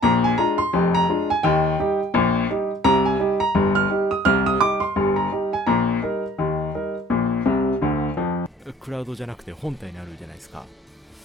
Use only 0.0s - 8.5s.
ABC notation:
X:1
M:2/4
L:1/16
Q:"Swing 16ths" 1/4=85
K:Eb
V:1 name="Upright piano"
b a b c'2 b2 a | g6 z2 | b a2 b2 f'2 e' | f' e' d' c'2 b2 a |
b8- | b4 z4 |]
V:2 name="Upright piano" clef=bass
[B,,,B,,]2 [A,DF]2 [F,,,F,,]2 [A,DF]2 | [E,,E,]2 [G,EG]2 [B,,,B,,]2 [G,EG]2 | [C,,C,]2 [G,EG]2 [G,,,G,,]2 [G,EG]2 | [C,,C,]2 [G,EG]2 [G,,,G,,]2 [G,EG]2 |
[B,,,B,,]2 [G,EB]2 [E,,E,]2 [G,EB]2 | [B,,,B,,]2 [C,,C,]2 [D,,D,]2 [F,,F,]2 |]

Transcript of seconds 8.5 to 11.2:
クラウドじゃなくて本体にあるじゃないですか。